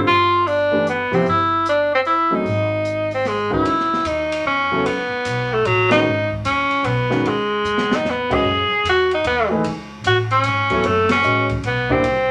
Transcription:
0.07 upright bass G1, tenor saxophone F4, open hi-hat
0.47 tenor saxophone D4, open hi-hat
0.71 grand piano E3 A3 D4 G4 B4
0.87 tenor saxophone B3, closed hi-hat
1.11 grand piano C3 F3 B3 E4 G4, tenor saxophone C4, muted upright bass stroke, open hi-hat
1.25 upright bass G1, tenor saxophone E4, open hi-hat
1.66 tenor saxophone D4, closed hi-hat
1.95 tenor saxophone C4
2.05 tenor saxophone E4, open hi-hat
2.30 grand piano F#3 A3 C4 D#4 G#4
2.35 tenor saxophone D#4
2.45 upright bass G#1, open hi-hat
2.85 closed hi-hat
3.11 tenor saxophone C4, open hi-hat
3.25 tenor saxophone G#3, snare, open hi-hat
3.50 grand piano D#3 G#3 C#4 F#4 B4, tenor saxophone E4, kick
3.65 upright bass C#2, ride
3.80 snare
3.93 snare
4.04 upright bass D#2, tenor saxophone D#4, hi-hat pedal, ride
4.32 ride
4.44 upright bass E2, tenor saxophone C#4
4.72 grand piano C#3 F#3 B3 E4 A4
4.84 upright bass C#2, tenor saxophone B3, ride
5.11 muted upright bass stroke
5.25 upright bass B1, hi-hat pedal, ride
5.53 tenor saxophone A3
5.65 upright bass A1, tenor saxophone F#3, ride
5.90 grand piano D#3 G#3 C#4 F#4 B4, tenor saxophone D#4, snare, ride
6.05 upright bass G#1
6.31 kick
6.44 upright bass D#2, tenor saxophone C#4, hi-hat pedal, ride
6.71 muted upright bass stroke, ride
6.83 upright bass B1, tenor saxophone B3, ride
7.10 grand piano D#3 G#3 C#4 F#4 B4, snare
7.24 upright bass C#2, tenor saxophone G#3, ride
7.64 upright bass D#2, hi-hat pedal
7.78 snare
7.91 snare
7.96 tenor saxophone D#4
8.04 upright bass E2, snare
8.10 tenor saxophone B3
8.30 grand piano G#3 C#4 F#4 B4 D#5, kick, crash
8.34 tenor saxophone G#4
8.44 upright bass F#2
8.70 muted upright bass stroke
8.84 upright bass E2, hi-hat pedal, ride
8.89 tenor saxophone F#4
9.11 tenor saxophone D#4, ride
9.24 upright bass D#2, tenor saxophone B3, ride
9.50 grand piano E3 A3 D#4 G#4 B4
9.64 upright bass C#2, ride
10.04 upright bass A1, tenor saxophone F#4, hi-hat pedal, ride
10.31 tenor saxophone C#4, ride
10.43 upright bass G#1, hi-hat pedal, ride
10.70 grand piano F#3 B3 E4 A4 C#5, kick, ride
10.83 upright bass F#1, tenor saxophone A3, ride
11.09 tenor saxophone C#4, snare, ride
11.22 upright bass A1, grand piano G#3 C#4 F#4 B4 D#5, hi-hat pedal
11.49 kick, ride
11.62 upright bass B1, tenor saxophone B3, ride
11.89 grand piano A#3 D4 E4 G4 D5, tenor saxophone C4, kick
12.02 upright bass C2, ride

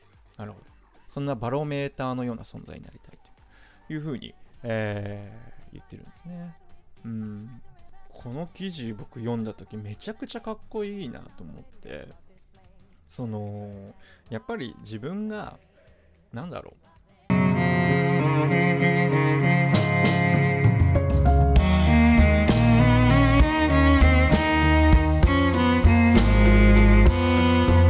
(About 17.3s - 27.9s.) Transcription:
Already playing: grand piano F#2 B2 C#3 F#3, cello F#3
17.57 cello F3
17.88 grand piano C#3
18.19 grand piano C#3, cello D#3
18.50 grand piano C#3, cello F3
18.80 grand piano C#3, cello F3
19.11 grand piano C#3, cello D#3
19.42 grand piano C#3, cello F3
19.73 grand piano G#2, cello F3, snare
20.03 grand piano C#3, snare
20.34 grand piano C#3, high tom
20.64 grand piano C#3, mid tom
20.80 mid tom
20.95 grand piano C#3 C#5, mid tom
21.10 floor tom
21.25 grand piano C#3 F5, floor tom
21.41 floor tom
21.56 upright bass D#2, grand piano D#3, cello F#3, kick, crash
21.87 grand piano D#3, cello A#3, ride
22.17 upright bass D#2, grand piano D#3, cello G#3, ride
22.48 upright bass A#1, grand piano D#3, cello A#3, snare, ride
22.78 grand piano D#3, cello B3, ride
23.09 grand piano D#3, cello C#4, ride
23.39 upright bass D#2, grand piano D#3, cello D#4, kick, ride
23.70 grand piano D#3, cello C#4, ride
24.01 upright bass D#2, grand piano D#3, cello C4, ride
24.31 upright bass D#2, grand piano D#3, cello D#4, snare, ride
24.62 grand piano D#3, ride
24.92 grand piano D#3, kick, ride
25.23 upright bass F2, grand piano F3, cello C#4, kick, ride
25.54 grand piano F3, cello B3, ride
25.83 upright bass F2, grand piano F3, cello A#3, ride
26.14 upright bass G#1, grand piano F3, cello G#3, snare, ride
26.45 grand piano F3, ride
26.76 grand piano F3, ride
27.05 upright bass F2, grand piano F3, cello B3, kick, ride
27.37 grand piano F3, ride
27.68 upright bass F2, grand piano F3, ride

